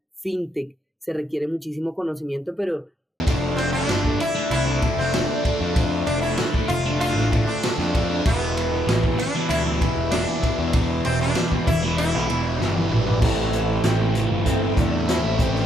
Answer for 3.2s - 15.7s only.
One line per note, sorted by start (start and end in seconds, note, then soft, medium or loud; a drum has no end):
3.26 3.82 F1 loud
3.26 3.87 D3 medium
3.26 8.22 F3 medium
3.26 3.75 A3 medium
3.26 8.22 D4 medium
3.26 3.73 D4 loud
3.26 8.22 A4 medium
3.26 5.74 D5 medium
3.26 kick loud
3.26 ride medium
3.57 3.72 C4 medium
3.57 ride medium
3.73 3.89 A3 medium
3.73 4.21 D4 medium
3.73 3.90 D4 medium
3.88 4.16 G1 medium
3.88 4.19 D3 medium
3.88 4.06 A3 medium
3.88 4.04 D4 medium
3.88 snare loud
3.88 ride medium
4.04 4.20 A3 medium
4.04 4.21 D4 medium
4.04 kick medium
4.20 4.51 E4 loud
4.20 muted distorted electric guitar stroke soft
4.20 ride medium
4.35 4.67 A3 medium
4.35 4.65 D4 medium
4.51 4.79 C2 medium
4.51 4.95 E4 medium
4.51 ride medium
4.66 4.81 A3 medium
4.66 4.82 D4 medium
4.81 5.12 D3 medium
4.81 5.13 A3 medium
4.81 5.14 D4 medium
4.81 kick medium
4.81 ride medium
4.97 5.25 F1 medium
4.97 5.42 C4 medium
5.13 5.42 D3 medium
5.13 5.29 A3 medium
5.13 5.27 D4 medium
5.13 snare loud
5.13 ride medium
5.28 5.44 A3 medium
5.28 5.45 D4 medium
5.43 5.73 D3 medium
5.43 5.61 A3 medium
5.43 5.59 D4 medium
5.43 kick medium
5.43 ride medium
5.60 6.02 F2 medium
5.60 5.75 A3 medium
5.60 5.76 D4 medium
5.75 6.37 D3 medium
5.75 6.24 A3 medium
5.75 6.21 D4 medium
5.75 8.23 C5 medium
5.75 kick loud
5.75 ride medium
6.06 6.35 F1 medium
6.06 6.21 D4 medium
6.06 ride medium
6.22 6.38 A3 soft
6.22 6.39 D4 medium
6.22 6.66 E4 medium
6.37 6.69 D3 medium
6.37 6.55 A3 medium
6.37 6.53 D4 loud
6.37 snare loud
6.37 ride medium
6.54 6.69 A3 medium
6.54 6.70 D4 medium
6.54 kick medium
6.68 7.16 F1 medium
6.68 6.98 F4 loud
6.68 muted distorted electric guitar stroke soft
6.68 ride medium
6.86 7.18 A3 medium
6.86 7.16 D4 medium
7.00 7.47 F4 medium
7.00 ride medium
7.16 7.44 A1 medium
7.16 7.32 A3 medium
7.16 7.33 D4 medium
7.16 snare soft
7.32 7.62 D3 medium
7.32 7.64 A3 medium
7.32 7.65 D4 medium
7.32 kick medium
7.32 ride medium
7.47 7.91 D4 medium
7.63 7.94 D3 medium
7.63 7.80 A3 medium
7.63 7.77 D4 loud
7.63 snare loud
7.63 ride medium
7.78 8.20 F2 medium
7.78 7.95 A3 medium
7.78 7.96 D4 medium
7.78 snare soft
7.95 8.24 D3 medium
7.95 8.11 A3 medium
7.95 8.08 D4 medium
7.95 kick medium
7.95 ride medium
8.10 8.25 A3 medium
8.10 8.23 D4 medium
8.25 8.81 E1 loud
8.25 8.86 E2 medium
8.25 8.73 B2 loud
8.25 8.71 E3 loud
8.25 9.18 B3 medium
8.25 13.19 E4 medium
8.25 13.19 G4 medium
8.25 13.19 B4 medium
8.25 10.72 E5 medium
8.25 kick loud
8.25 ride medium
8.57 ride medium
8.72 8.87 B2 medium
8.72 8.89 E3 medium
8.87 9.15 A1 loud
8.87 9.19 E2 medium
8.87 9.04 B2 medium
8.87 9.03 E3 loud
8.87 snare loud
8.87 ride medium
9.03 9.18 B2 medium
9.03 9.20 E3 medium
9.03 kick medium
9.18 9.49 D4 medium
9.18 muted distorted electric guitar stroke soft
9.18 ride medium
9.35 9.66 B2 medium
9.35 9.64 E3 medium
9.49 9.78 D2 medium
9.49 10.11 E4 loud
9.49 ride medium
9.65 9.81 B2 medium
9.65 9.83 E3 medium
9.81 10.10 E2 medium
9.81 10.11 B2 medium
9.81 10.14 E3 medium
9.81 kick medium
9.81 ride medium
9.97 10.24 E1 medium
10.11 10.42 E2 medium
10.11 10.28 B2 medium
10.11 10.27 E3 medium
10.11 10.55 D4 medium
10.11 snare loud
10.11 ride medium
10.28 10.43 B2 medium
10.28 10.45 E3 medium
10.43 10.73 E2 medium
10.43 10.60 B2 medium
10.43 10.57 E3 medium
10.43 kick medium
10.43 ride medium
10.58 11.00 E2 medium
10.58 10.74 B2 medium
10.58 10.75 E3 medium
10.73 11.35 E2 medium
10.73 11.21 B2 loud
10.73 11.19 E3 medium
10.73 13.19 D5 medium
10.73 kick loud
10.73 ride medium
11.05 11.33 E1 medium
11.05 11.21 C4 medium
11.05 ride medium
11.20 11.36 B2 medium
11.20 11.37 E3 medium
11.20 11.64 D4 medium
11.35 11.66 E2 medium
11.35 11.52 B2 medium
11.35 11.50 E3 loud
11.35 snare loud
11.35 ride medium
11.51 11.66 B2 medium
11.51 11.66 E3 medium
11.51 kick medium
11.67 12.14 E1 loud
11.67 11.96 E4 medium
11.67 muted distorted electric guitar stroke soft
11.67 kick medium
11.67 ride medium
11.82 12.14 B2 medium
11.82 12.12 E3 medium
11.98 12.61 E4 medium
11.98 ride medium
12.13 12.28 B1 medium
12.13 12.29 B2 medium
12.13 12.29 E3 medium
12.13 snare soft
12.29 12.58 E1 medium
12.29 12.58 E2 medium
12.29 12.59 B2 medium
12.29 12.60 E3 medium
12.29 ride medium
12.59 12.89 G1 medium
12.59 12.89 E2 medium
12.59 12.76 B2 medium
12.59 12.74 E3 loud
12.59 12.87 D4 medium
12.59 snare medium
12.76 12.90 B2 soft
12.76 12.91 E3 medium
12.76 high tom medium
12.90 13.19 A1 medium
12.90 13.20 E2 medium
12.90 13.07 B2 medium
12.90 13.05 E3 medium
12.90 mid tom medium
13.06 13.21 B2 medium
13.06 13.20 E3 medium
13.06 floor tom medium
13.22 13.77 A1 loud
13.22 15.65 A2 medium
13.22 14.11 A3 medium
13.22 14.11 C4 soft
13.22 14.12 E4 medium
13.22 14.19 G4 medium
13.22 kick loud
13.22 crash loud
13.38 snare soft
13.53 14.15 E3 medium
13.53 closed hi-hat medium
13.84 14.26 A1 medium
13.84 14.46 C4 medium
13.84 snare loud
13.84 closed hi-hat medium
14.15 15.65 E3 medium
14.15 14.44 F4 medium
14.15 closed hi-hat medium
14.30 14.72 G1 medium
14.45 14.74 A3 soft
14.45 14.74 C4 soft
14.45 15.38 C4 medium
14.45 14.74 E4 medium
14.45 kick medium
14.45 closed hi-hat medium
14.77 15.19 E2 medium
14.77 15.65 A3 medium
14.77 15.09 D4 medium
14.77 kick medium
14.77 closed hi-hat medium
15.08 15.56 C4 medium
15.08 15.65 E4 medium
15.08 snare loud
15.08 closed hi-hat medium
15.23 15.65 A1 medium
15.38 15.65 C4 medium
15.38 kick medium
15.38 closed hi-hat medium
15.54 15.65 D4 medium
15.54 snare soft